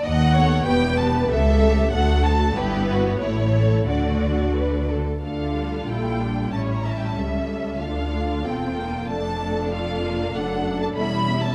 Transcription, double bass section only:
\new Staff \with { instrumentName = "Double bass section" } { \clef bass \time 2/4 \key d \major \tempo 4 = 94 dis,4 e,,4 | cis,4 d,4 | g,,4 a,,4 | d,4. r8 |
\key d \minor d,4 bes,,4 | a,,4 cis,4 | d,4 e,,4 | f,,2 |
\key d \major fis,,4 e,,4 | }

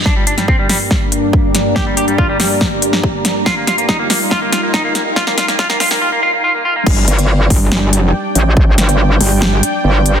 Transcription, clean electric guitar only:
\new Staff \with { instrumentName = "Clean electric guitar" } { \time 4/4 \key g \minor \tempo 4 = 141 << { d'8 d'8 c'8 r2 r8 | g'8 g'8 f'8 r2 r8 | f'8 f'8 ees'8 r8 f'8 f'8 ees'8 r8 | f'8 f'8 f'8 f'8 f'8 f'8 f'8 f'8 |
r1 | r1 | } \\ { r16 g16 r16 g16 r16 g16 g16 r2 r16 | r16 g16 r16 g16 r16 g16 g16 r2 r16 | r16 bes16 r16 bes16 r16 bes16 bes16 r8 bes16 r16 bes16 r16 bes16 bes16 r16 | r16 bes16 r16 bes16 r16 bes16 r16 bes16 r16 bes16 r16 bes16 r16 bes16 r16 bes16 |
r1 | r1 | } >> }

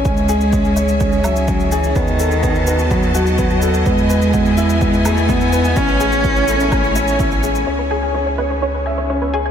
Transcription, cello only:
\new Staff \with { instrumentName = "Cello" } { \clef bass \time 4/4 \key cis \minor \tempo 4 = 126 gis2 gis8 fis4 e8 | dis2 fis8 fis4. | gis2 gis8 a8 b4 | cis'2. r4 |
r1 | }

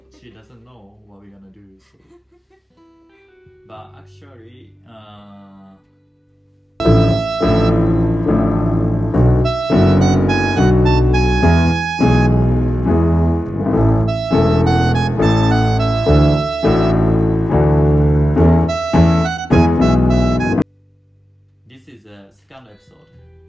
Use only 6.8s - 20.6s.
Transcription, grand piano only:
\new Staff \with { instrumentName = "Grand piano" } { \clef bass \time 4/4 \key a \major \tempo 4 = 104 << { <a,, a, d f a e'>8 r8 <a,, a, d f a e'>4. <a,, a, d f a e'>4. | <b,, b, d fis b fis'>8 r8 <fis,, fis, d fis b fis'>4. <b,, b, d fis b fis'>4. | <e, e gis b gis'>8 r8 <b,, b, e gis b gis'>4. <e, e gis b gis'>4. | <a,, a, e a cis' a'>8 r8 <e,, e, e a cis' a'>4. <a,, a, e a cis' a'>4. |
<d, d e a d' fis'>8 r8 <a,, a, e a d' fis'>4. <d, d e a d' fis'>4. | <e, e a cis' a'>8 r8 <e, e a cis' a'>8 r8 <e, e gis b gis'>8 <b,, b, e gis b gis'>4. | } \\ { r1 | r1 | r2. r8 r32 fis,,32 g,,32 gis,,32 | r1 |
r1 | r2. r8 r32 fis,,32 g,,32 gis,,32 | } >> }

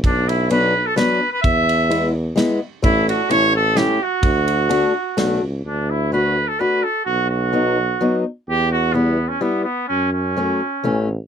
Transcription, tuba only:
\new Staff \with { instrumentName = "Tuba" } { \clef bass \time 3/4 \key d \major \tempo 4 = 128 b,,2. | e,2. | a,,4 a,,2 | d,2 b,,8 cis,8 |
d,2. | b,,2. | e,2. | fis,2 a,,4 | }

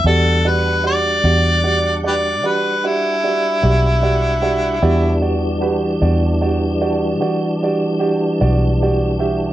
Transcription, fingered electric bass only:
\new Staff \with { instrumentName = "Fingered electric bass" } { \clef bass \time 12/8 \key e \minor \tempo 4. = 50 e,4. e,4. e4. b,,4. | e,4. e,4. e4. b,,4. | }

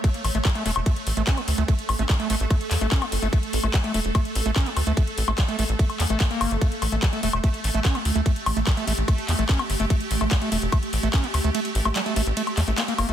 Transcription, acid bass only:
\new Staff \with { instrumentName = "Acid bass" } { \time 4/4 \tempo 4 = 146 a16 r8 a16 g16 a16 a16 r16 a16 r8 a16 cis'16 a16 r16 a16 | a16 r8 a16 g16 a16 a16 r16 a16 r8 a16 cis'16 a16 r16 a16 | a16 r8 a16 g16 a16 a16 r16 a16 r8 a16 cis'16 a16 r16 a16 | a16 r8 a16 g16 a16 a16 r16 a16 r8 a16 a16 bes8 a16 |
a16 r8 a16 g16 a16 a16 r16 a16 r8 a16 cis'16 a16 r16 a16 | a16 r8 a16 g16 a16 a16 r16 a16 r8 a16 cis'16 a16 r16 a16 | a16 r8 a16 g16 a16 a16 r16 a16 r8 a16 cis'16 a16 r16 a16 | a16 r8 a16 g16 a16 a16 r16 a16 r16 a16 a16 bes16 bes16 bes16 a16 | }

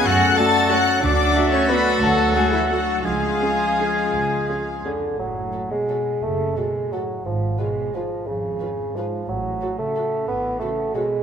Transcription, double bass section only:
\new Staff \with { instrumentName = "Double bass section" } { \clef bass \time 3/4 \key fis \minor \tempo 4 = 177 fis,4 r2 | d,4 r2 | d,4 r2 | cis,4 r2 |
cis,4 r2 | fis,,4 r2 | fis,,4 r2 | gis,,4 r2 |
gis,,4 r2 | a,,4 r2 | a,,4 r2 | }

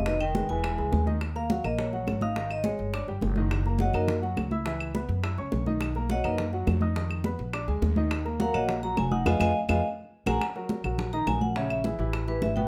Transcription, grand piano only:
\new Staff \with { instrumentName = "Grand piano" } { \time 4/4 \key ees \minor \tempo 4 = 209 <ees ees' ees''>4 <aes aes' ces''>8 <aes aes' ces''>4 <gis gis' b'>4 <ees ees' ees''>8 | r8 <bes bes' bes''>8 <ges ges' ges''>8 <bes bes' bes''>4 <ges ges' ges''>4 <ees' ees'' ees'''>8 | <ees ees' ees''>4 <aes aes' aes''>4 <d' d'' d'''>8 <g g' g''>4 <ees ees' ees''>8~ | <ees ees' ees''>8 <bes bes' bes''>8 <ges ges' ges''>8 <bes bes' bes''>4 <ges ges' ges''>4 <fes' fes'' fes'''>8 |
<fes fes' fes''>4 <ces' ces'' ces'''>4 <fes' fes'' fes'''>8 <des' des'' des'''>4 <ees ees' ees''>8~ | <ees ees' ees''>8 <ais ais' ais''>8 <fis fis' fis''>8 <ais ais' ais''>4 <fis fis' fis''>4 <dis' dis'' dis'''>8 | <dis dis' dis''>4 <b b' b''>4 <d' d'' d'''>8 <aes aes' aes''>4 <ees ees' ees''>8~ | <ees ees' ees''>8 <bes bes' bes''>8 <ges ges' ges''>8 <bes bes' bes''>4 <ges ges' ges''>4 <ees' ees'' ees'''>8 |
<f' aes' ces''>8 <f' aes' ces''>8 r8 <f' aes' ces''>8 r4. <ges' aes' bes'>8 | r8 <ges ges' bes'>4 <ges ges' bes'>4 <ees ees' ees''>8 <ges ges' bes'>4 | <des des' des''>4 <fes fes' aes'>8 <fes fes' g'>4 <e e' g'>4 <b, b b'>8 | }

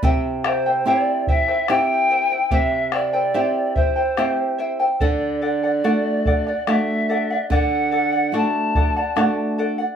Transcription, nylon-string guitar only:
\new Staff \with { instrumentName = "Nylon-string guitar" } { \time 3/4 \key c \lydian \tempo 4 = 72 c4 <c' e' g'>4 <c' e' g'>4 | c4 <c' e' g'>4 <c' e' g'>4 | d4 <a d' fis'>4 <a d' fis'>4 | d4 <a d' fis'>4 <a d' fis'>4 | }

